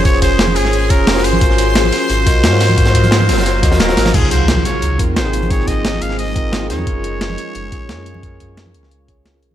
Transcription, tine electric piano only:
X:1
M:4/4
L:1/16
Q:1/4=176
K:Db
V:1 name="Tine electric piano"
[DFAc]8- [DFAc]2 [DFAd]3 [FGBc]3 | [FGBc]8- [FGBc]2 [FGBe]3 [FGBc]3 | [FGBc]8- [FGBc]2 [FGBe]3 [FGBc]3 | [C,EFA]8- [C,EFA]2 [CEFB]3 [CEFA]3 |
[CEFA]8- [CEFA]2 [CEFB]3 [CEFA]3 | [DFAB]8- [DFAB]2 [DFAd]3 [DFAB]3 | [DFAB]8- [DFAB]2 [DFAd]3 [DFAB]3 |]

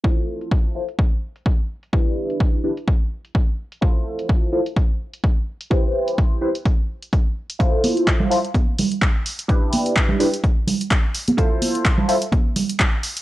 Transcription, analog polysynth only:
X:1
M:4/4
L:1/8
Q:"Swing 16ths" 1/4=127
K:Flyd
V:1 name="Analog polysynth"
[EFAc]3 [EFAc] z4 | [DEGB]3 [DEGB] z4 | [EFAc]3 [EFAc] z4 | [EGBc]3 [EGBc] z4 |
[EFAc]3 [EFAc] z4 | [DEGB]3 [DEGB] z4 | [EFAc]3 [EFAc] z4 |]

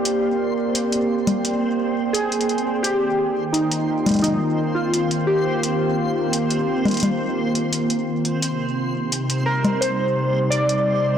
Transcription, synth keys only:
X:1
M:4/4
L:1/16
Q:1/4=86
K:Eblyd
V:1 name="Synth keys"
G12 _A4 | G4 E4 E3 F3 G2- | G12- G2 z2 | z6 B2 c4 d4 |]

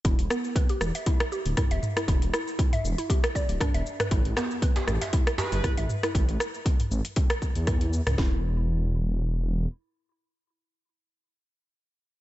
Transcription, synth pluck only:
X:1
M:4/4
L:1/16
Q:"Swing 16ths" 1/4=118
K:Em
V:1 name="Synth pluck"
E z B, z B G z e E z G z E e z E | E z E z E e z E G z d z D e z B | E z B, z B G z e E z G z E e z E | z16 |
E2 z12 z2 | z16 |]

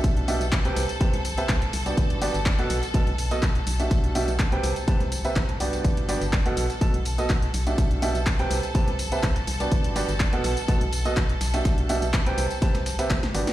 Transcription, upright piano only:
X:1
M:4/4
L:1/16
Q:1/4=124
K:Clyd
V:1 name="Upright piano"
[B,,DFGe]2 [B,,DFGe] z2 [C,CGBg]2 z [C,CGBa] z2 [C,CGBe] z3 [G,,B,FGd]- | [G,,B,FGd]2 [G,,B,FGd] z2 [B,,B,FAf]2 z [B,,B,FAa] z2 [B,,B,FA^d] z3 [B,,=DFGe]- | [B,,DFGe]2 [B,,DFGe] z2 [C,CGBg]2 z [C,CGBa] z2 [C,CGBe] z2 [G,,B,FGd]2- | [G,,B,FGd]2 [G,,B,FGd] z2 [B,,B,FAf]2 z [B,,B,FAa] z2 [B,,B,FA^d] z3 [B,,=DFGe]- |
[B,,DFGe]2 [B,,DFGe] z2 [C,CGBg]2 z [C,CGBa] z2 [C,CGBe] z3 [G,,B,FGd]- | [G,,B,FGd]2 [G,,B,FGd] z2 [B,,B,FAf]2 z [B,,B,FAa] z2 [B,,B,FA^d] z3 [B,,=DFGe]- | [B,,DFGe]2 [B,,DFGe] z2 [C,CGBg]2 z [C,CGBa] z2 [C,CGBe] z2 [G,,B,FGd]2 |]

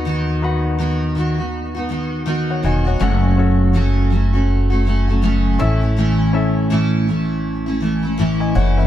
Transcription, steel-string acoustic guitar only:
X:1
M:4/4
L:1/16
Q:"Swing 16ths" 1/4=81
K:Alyd
V:1 name="Steel-string acoustic guitar"
[D,B,DF]4 [D,B,DF]2 [D,B,DF] [B,DF]2 [B,DF] [D,B,DF]2 [D,B,DF]2 [D,B,DF] [B,DF] | [F,,C,F,A,CF]4 [F,,C,F,A,CF]2 [F,A,CF] [F,A,CF]2 [F,A,CF] [F,A,CF] [F,A,CF] [F,,C,F,A,CF]2 [E,A,CE] [A,CE] | [A,,E,A,CE]4 [A,,E,A,CE]2 [E,A,CE]3 [A,CE] [E,A,CE] [A,CE] [A,,E,A,CE]2 [E,A,CE] [A,CE] |]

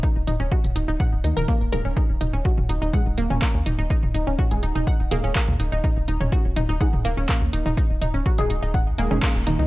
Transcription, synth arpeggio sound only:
X:1
M:4/4
L:1/16
Q:1/4=124
K:Ebm
V:1 name="Synth arpeggio sound"
E z E D G z E E g z E B B, z B D | E z E D G z E E g z B, D B, z E E | E z E D G z E E g z B, D B, z E E | E z E D G z E E g z B, D B, z E E |
E z E D G z E E g z B, D B, z E E |]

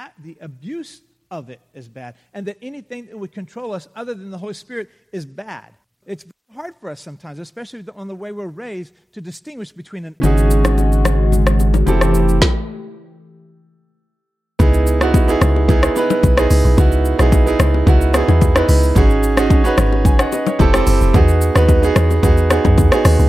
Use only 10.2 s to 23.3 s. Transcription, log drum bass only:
X:1
M:4/4
L:1/16
Q:1/4=110
K:C#m
V:1 name="Log drum bass" clef=bass
z16 | z16 | C,,6 C,,4 z2 B,,,2 C,, B,,, | C,,3 B,,,3 C,,2 C,,3 E,,3 C,,2 |
G,,,6 G,,,4 z2 =F,,,2 ^F,,, =F,,, | E,,3 D,,3 E,,2 E,,3 F,, E,, z D,, C,, |]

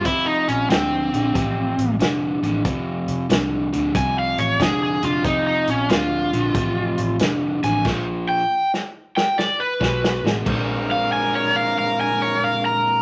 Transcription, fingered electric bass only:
X:1
M:4/4
L:1/8
Q:"Swing" 1/4=92
K:Bbmix
V:1 name="Fingered electric bass" clef=bass
F,,, B,,, D,, B,,, =A,,, A,,, F,,, A,,, | F,,, F,,, C,, D,, C,, =A,,, F,,, F,,, | F,,, B,,, D,, B,,, =A,,, A,,, F,,, A,,, | B,,, z4 z =B,,, =A,,, |
B,,,8 |]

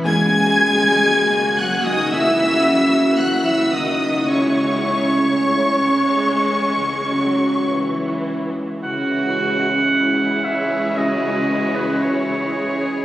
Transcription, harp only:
X:1
M:4/4
L:1/8
Q:1/4=56
K:C#m
V:1 name="Harp" clef=bass
(3F,, C, D, (3C, F C, (3F,, C ^A, (3C, F C, | (3C, G, A, (3G, E G, (3C, C D (3G, E G, | (3C, G, C (3E G E (3C, G, C (3E G E |]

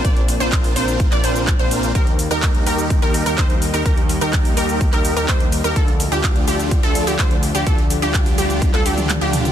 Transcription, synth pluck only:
X:1
M:4/4
L:1/16
Q:1/4=126
K:Eblyd
V:1 name="Synth pluck"
d z2 c3 c3 d c2 z c3 | B z2 B3 B3 B2 B c z2 B | B z2 B3 B3 B2 B c z2 B | A z2 G3 G3 A2 G c z2 G |
A z2 G3 G3 A G2 z G3 |]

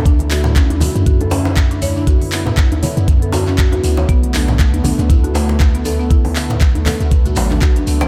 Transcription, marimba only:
X:1
M:4/4
L:1/16
Q:"Swing 16ths" 1/4=119
K:Bm
V:1 name="Marimba"
D z F z C D F z F A C z2 D c D | F z4 z c z2 A F C F F z c | B, z D z A, B, D z E F A, z2 B, A B, | E z4 z A z2 F F, D F D z B, |]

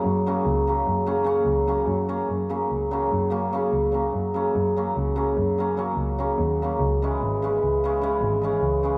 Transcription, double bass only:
X:1
M:11/8
L:1/8
Q:1/4=147
K:F#mix
V:1 name="Double bass" clef=bass
F,,2 C,,2 F,,3 C,,2 F,,2 | F,,2 C,,2 F,,3 C,,2 F,,2 | F,,2 C,,2 F,,3 C,,2 D,,2 | C,,2 G,,,2 C,,3 G,,,2 C,,2 |]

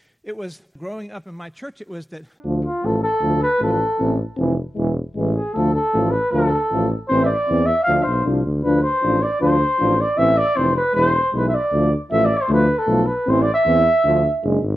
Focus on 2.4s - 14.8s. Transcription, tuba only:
X:1
M:2/4
L:1/8
Q:"Swing 16ths" 1/4=155
K:none
V:1 name="Tuba" clef=bass
D,,2 A,,,2 | D,,2 A,,,2 | A,,,2 F,,,2 | E,,,2 A,,,2 |
D,,2 A,,,2 | D,,2 A,,,2 | A,,,2 E,,2 | D,, B,,, C,, D,, |
D,,2 A,,,2 | D,,2 A,,,2 | A,,,2 F,,,2 | E,,,2 B,,,2 |
D,,2 A,,,2 | D,,2 B,,,2 | A,,,2 E,,2 | D,,2 ^F,,, ^G,,, |]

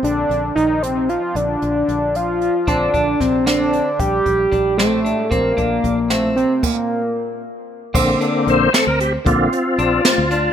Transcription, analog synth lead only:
X:1
M:5/8
L:1/8
Q:1/4=114
K:Bb
V:1 name="Analog synth lead"
D2 E C F | D3 F2 | D2 C D2 | G3 A,2 |
B,3 A, C | B,3 z2 | z4 z | z4 z |]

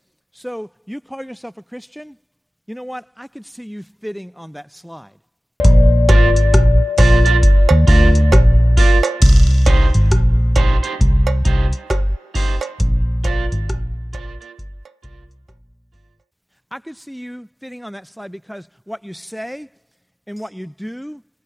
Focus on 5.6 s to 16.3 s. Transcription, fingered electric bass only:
X:1
M:4/4
L:1/16
Q:"Swing 16ths" 1/4=67
K:Cm
V:1 name="Fingered electric bass" clef=bass
B,,,2 A,,,2 B,,, z B,,,2 z E,, D,,2 B,,,2 z2 | C,,3 A,,, B,,,3 z C,,2 C,, z4 z | B,,,3 A,,, B,,,3 z3 C,,2 B,,,2 A,,, z |]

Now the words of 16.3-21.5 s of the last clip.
I could see you fitting on that slide because what you say and what you do